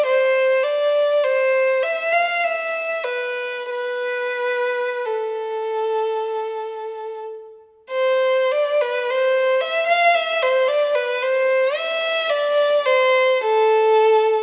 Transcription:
0.06 0.63 C5 medium
0.63 1.23 D5 medium
1.24 1.83 C5 medium
1.83 2.13 E5 medium
2.12 2.42 F5 medium
2.44 3.04 E5 soft
3.04 3.69 B4 soft
3.70 5.03 B4 medium
5.06 7.17 A4 soft
7.91 8.48 C5 medium
8.51 8.81 D5 medium
8.81 9.09 B4 medium
9.10 9.63 C5 medium
9.61 9.88 E5 medium
9.87 10.13 F5 medium
10.15 10.42 E5 medium
10.42 10.69 C5 medium
10.68 10.96 D5 medium
10.95 11.22 B4 medium
11.22 11.76 C5 medium
11.76 12.31 E5 medium
12.30 12.85 D5 medium
12.86 13.42 C5 medium
13.41 14.43 A4 medium

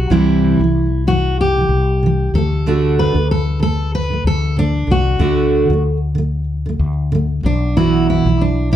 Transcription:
0.00 0.11 F#4 medium
0.10 0.56 C2 medium
0.10 0.60 C3 medium
0.10 0.60 E3 medium
0.10 0.60 G3 medium
0.10 0.60 C4 medium
0.10 1.09 E4 medium
0.10 0.61 E4 medium
0.59 1.66 C2 medium
0.59 0.85 C3 soft
0.64 0.86 E3 soft
1.07 1.33 C3 medium
1.07 1.34 E3 medium
1.07 1.40 F#4 medium
1.41 2.35 G4 medium
1.57 1.81 C3 soft
1.57 1.83 E3 soft
1.69 2.29 C2 medium
2.03 2.28 C3 medium
2.03 2.30 E3 medium
2.34 3.11 D2 medium
2.34 2.60 D3 soft
2.34 2.94 A4 medium
2.38 2.62 A3 medium
2.66 3.13 D3 medium
2.66 3.16 A3 medium
2.66 3.16 D4 medium
2.66 3.16 F#4 medium
2.99 3.31 B4 medium
3.14 4.21 D2 medium
3.14 3.40 D3 soft
3.14 3.41 A3 soft
3.31 3.61 A4 medium
3.60 3.87 D3 medium
3.60 3.88 A3 medium
3.60 3.94 A4 medium
3.95 4.27 B4 medium
4.10 4.35 D3 soft
4.10 4.37 A3 soft
4.24 4.84 D2 medium
4.24 4.56 A4 medium
4.57 4.83 D3 medium
4.57 4.84 A3 medium
4.57 4.91 D4 medium
4.87 5.18 C2 medium
4.87 5.14 D3 soft
4.87 5.16 A3 medium
4.91 5.82 F#4 medium
5.19 5.66 D2 loud
5.19 5.69 D3 medium
5.19 5.70 A3 medium
5.19 5.70 D4 medium
5.19 5.70 F#4 medium
5.69 6.76 D2 medium
5.69 5.95 D3 medium
5.73 5.97 A3 soft
6.15 6.42 D3 medium
6.15 6.44 A3 medium
6.66 6.91 D3 soft
6.66 6.92 A3 medium
6.79 7.40 D2 medium
7.12 7.38 D3 medium
7.12 7.40 A3 medium
7.43 8.22 B1 medium
7.43 7.70 B2 medium
7.43 7.72 E3 medium
7.43 7.75 D4 medium
7.76 8.24 B2 medium
7.76 8.26 E3 medium
7.76 8.26 B3 medium
7.76 8.09 E4 medium
7.76 8.27 E4 medium
7.76 8.27 F#4 medium
8.10 8.42 E4 medium
8.25 8.75 B1 medium
8.25 8.50 B2 soft
8.25 8.52 E3 soft
8.41 8.72 D4 medium
8.72 8.75 B2 medium

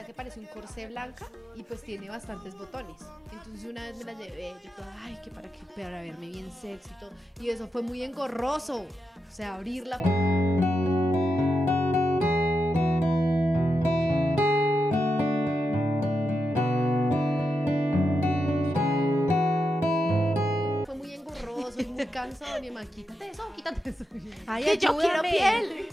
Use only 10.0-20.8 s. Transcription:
10.04 12.17 F#2 medium
10.04 10.57 F#3 soft
10.04 12.17 A#3 soft
10.04 10.85 C#4 soft
10.04 10.59 G#4 medium
10.58 12.17 F#3 medium
10.62 11.13 F#4 medium
10.86 12.17 C#4 soft
11.14 11.67 E4 medium
11.38 12.17 C#3 medium
11.67 11.92 F#4 medium
11.94 12.21 F#4 medium
12.20 14.37 E2 medium
12.20 12.75 G#4 loud
12.74 14.34 E3 medium
12.74 13.01 F#4 medium
13.02 13.83 E4 medium
13.54 13.80 B2 medium
13.81 14.09 B2 medium
13.81 14.37 E4 medium
14.09 14.37 C#3 medium
14.37 16.55 D3 medium
14.37 14.92 G#4 medium
14.91 15.45 A3 medium
14.91 15.75 F#4 medium
15.19 16.01 D4 medium
15.47 16.28 A3 soft
15.73 16.55 A2 medium
16.02 16.56 D4 medium
16.29 16.53 A3 soft
16.55 17.11 B2 medium
16.55 17.10 D3 soft
16.55 18.71 B3 soft
16.55 17.38 D4 soft
16.55 17.11 F#4 medium
17.11 18.74 D3 medium
17.11 18.21 E4 medium
17.39 17.66 D4 soft
17.67 18.47 D4 medium
17.93 18.71 F#2 medium
18.22 18.75 F#4 medium
18.48 18.72 D4 soft
18.74 19.29 C#3 medium
18.74 19.27 E3 soft
18.74 20.85 G#3 soft
18.74 20.62 C#4 soft
18.74 19.29 G#4 medium
19.28 20.85 E3 medium
19.28 19.82 F#4 medium
19.82 20.35 E4 medium
20.09 20.85 G#2 medium
20.36 20.85 G#4 medium
20.63 20.85 C#4 soft

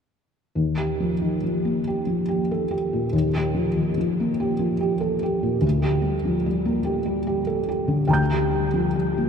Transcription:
0.55 3.09 D#2 soft
0.77 1.12 G4 soft
1.00 1.35 F3 soft
1.21 1.43 D#3 soft
1.44 1.78 F3 soft
1.65 1.99 A#3 soft
1.87 2.21 G4 soft
2.07 2.41 F3 soft
2.28 2.62 G4 soft
2.51 2.72 A4 soft
2.71 3.04 G4 soft
2.93 3.26 A#2 soft
3.13 5.59 D#2 soft
3.34 3.68 G4 soft
3.54 3.88 F3 soft
3.76 3.97 D#3 soft
3.98 4.31 F3 soft
4.20 4.52 A#3 soft
4.40 4.73 G4 soft
4.59 4.93 F3 soft
4.81 5.14 G4 soft
5.01 5.22 A4 soft
5.23 5.56 G4 soft
5.43 5.64 A#2 soft
5.61 8.04 D2 soft
5.82 6.16 G4 soft
6.02 6.36 G3 soft
6.25 6.46 F3 soft
6.46 6.78 G3 soft
6.65 6.98 A#3 soft
6.84 7.18 G4 soft
7.06 7.38 G3 soft
7.27 7.59 G4 soft
7.47 7.67 A4 soft
7.69 8.01 G4 soft
7.88 8.22 D3 soft
8.08 9.28 D2 soft
8.08 9.28 G5 soft
8.08 9.28 A#5 soft
8.13 9.28 G6 soft
8.31 8.65 G4 soft
8.51 8.87 G3 soft
8.74 8.96 F3 soft
8.96 9.28 G3 soft
9.18 9.28 A#3 soft

